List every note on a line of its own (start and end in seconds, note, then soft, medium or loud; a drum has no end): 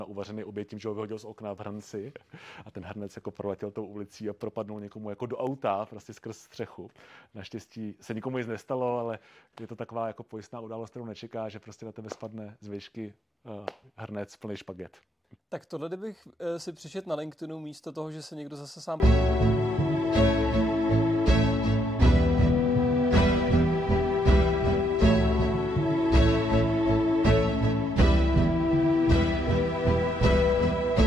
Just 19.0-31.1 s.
19.00 19.11 A1 medium
19.00 19.11 A2 medium
19.00 19.38 A3 medium
19.00 22.02 C#4 medium
19.00 21.99 E4 medium
19.00 19.78 F#4 medium
19.00 22.02 A4 medium
19.00 21.99 E5 medium
19.00 19.38 E5 medium
19.00 taiko medium
19.05 19.39 C#5 medium
19.40 19.49 A1 medium
19.40 19.48 A2 medium
19.40 19.49 A3 soft
19.40 19.48 C#5 soft
19.40 19.49 E5 medium
19.40 taiko mid soft
19.77 20.51 E4 medium
19.77 taiko mid medium
20.14 20.24 A1 medium
20.14 20.24 A2 medium
20.14 20.51 A3 medium
20.14 20.50 C#5 medium
20.14 20.49 E5 medium
20.14 taiko medium
20.52 20.61 A1 medium
20.52 20.61 A2 medium
20.52 20.61 A3 medium
20.52 21.26 E4 medium
20.52 20.60 C#5 medium
20.52 20.60 E5 medium
20.90 20.98 A1 medium
20.90 20.99 A2 medium
20.90 20.98 A3 soft
20.90 20.98 A4 soft
20.90 20.98 C#5 medium
21.26 21.36 A1 medium
21.26 21.35 A2 medium
21.26 21.62 A3 medium
21.26 22.00 C#4 medium
21.26 21.62 C#5 medium
21.26 21.61 E5 medium
21.26 taiko medium
21.63 21.73 A1 medium
21.63 21.73 A2 medium
21.63 21.72 A3 medium
21.63 21.74 C#5 medium
21.63 21.71 E5 medium
22.00 22.10 E1 medium
22.00 22.09 E2 medium
22.00 23.11 E2 medium
22.00 22.36 G3 medium
22.00 23.52 B3 loud
22.00 25.01 B3 medium
22.00 27.95 E4 medium
22.00 25.01 G4 medium
22.00 22.36 B4 medium
22.00 27.94 E5 medium
22.00 22.36 E5 medium
22.00 taiko medium
22.38 22.47 E1 medium
22.38 22.47 E2 medium
22.38 22.46 G3 medium
22.38 22.48 B4 medium
22.38 22.46 E5 medium
22.38 taiko mid soft
22.77 taiko mid medium
23.13 23.23 E1 medium
23.13 23.23 E2 medium
23.13 23.49 G3 medium
23.13 23.50 B4 medium
23.13 23.49 E5 medium
23.13 taiko medium
23.51 23.61 E1 medium
23.51 23.61 E2 medium
23.51 23.60 G3 medium
23.51 25.01 G4 loud
23.51 23.60 B4 soft
23.51 23.59 E5 medium
23.89 23.98 E1 medium
23.89 24.00 E2 medium
23.89 23.98 G3 medium
23.89 23.99 G4 medium
23.89 23.97 B4 medium
24.26 24.35 E1 medium
24.26 24.37 E2 medium
24.26 24.62 G3 medium
24.26 24.63 B4 medium
24.26 24.61 E5 medium
24.26 taiko medium
24.63 24.73 E1 medium
24.63 24.74 E2 medium
24.63 24.72 G3 medium
24.63 24.74 B4 medium
24.63 24.71 E5 medium
25.01 25.10 A1 medium
25.01 25.12 A2 medium
25.01 25.36 A3 medium
25.01 27.99 C#4 medium
25.01 25.76 F#4 medium
25.01 27.99 A4 medium
25.01 25.37 C#5 medium
25.01 25.36 E5 medium
25.01 taiko medium
25.39 25.48 A1 medium
25.39 25.48 A2 medium
25.39 25.47 A3 medium
25.39 25.50 C#5 soft
25.39 25.48 E5 medium
25.39 taiko mid soft
25.76 26.35 E4 loud
25.76 taiko mid medium
26.13 26.22 A1 medium
26.13 26.22 A2 medium
26.13 26.48 A3 medium
26.13 26.49 C#5 medium
26.13 26.48 E5 medium
26.13 taiko medium
26.50 26.59 A1 medium
26.50 26.59 A2 medium
26.50 26.59 A3 medium
26.50 27.24 E4 medium
26.50 26.60 C#5 medium
26.50 26.58 E5 medium
26.87 26.96 A1 medium
26.87 26.96 A2 medium
26.87 26.96 A3 medium
26.87 26.97 A4 medium
26.87 26.95 C#5 medium
27.24 27.33 A1 medium
27.24 27.32 A2 medium
27.24 27.60 A3 medium
27.24 27.99 C#4 loud
27.24 27.60 C#5 medium
27.24 27.60 E5 medium
27.24 taiko medium
27.61 27.69 A1 medium
27.61 27.71 A2 medium
27.61 27.71 A3 medium
27.61 27.70 C#5 medium
27.61 27.71 E5 medium
27.97 28.06 E1 medium
27.97 28.07 E2 medium
27.97 28.34 G3 medium
27.97 30.98 B3 medium
27.97 29.46 E4 loud
27.97 31.06 E4 medium
27.97 30.98 G4 medium
27.97 28.33 B4 medium
27.97 28.34 E5 medium
27.97 31.06 E5 medium
27.97 taiko medium
28.36 28.44 E1 medium
28.36 28.44 E2 medium
28.36 28.45 G3 medium
28.36 28.44 B4 soft
28.36 28.45 E5 medium
28.36 taiko mid soft
28.73 taiko mid medium
29.10 29.18 E1 medium
29.10 29.19 E2 medium
29.10 29.46 G3 medium
29.10 29.47 B4 medium
29.10 29.47 E5 medium
29.10 taiko medium
29.49 29.57 E1 medium
29.49 29.57 E2 medium
29.49 29.57 G3 medium
29.49 30.98 B4 loud
29.49 29.58 B4 medium
29.49 29.57 E5 medium
29.86 29.94 E1 medium
29.86 29.94 E2 medium
29.86 29.95 G3 medium
29.86 29.95 G4 medium
29.86 29.94 B4 medium
30.23 30.31 E1 medium
30.23 30.31 E2 medium
30.23 30.58 G3 medium
30.23 30.58 B4 medium
30.23 30.58 E5 medium
30.23 taiko medium
30.60 30.69 E1 medium
30.60 30.68 E2 medium
30.60 30.69 G3 medium
30.60 30.69 B4 medium
30.60 30.69 E5 medium
30.97 31.05 A1 medium
30.97 31.06 A2 medium
30.97 31.06 A3 medium
30.97 31.06 C#4 medium
30.97 31.06 A4 medium
30.97 31.06 A4 loud
30.97 31.06 C#5 medium
30.97 31.06 E5 medium
30.97 taiko medium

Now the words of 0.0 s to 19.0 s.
uvařený oběd tím, že ho vyhodil z okna v hrnci a ten hrnec jako proletěl tou ulicí a propadnul někomu jako do auta, prostě skrz střechu. Naštěstí se nikomu nic nestalo, ale je to taková jako pojistná událost, kterou nečeká, že prostě na tebe spadne z výšky uh, hrnec plný špaget. Tak tohle, kdybych eh, si přečet na LinkedInu místo toho, že se někdo zase sám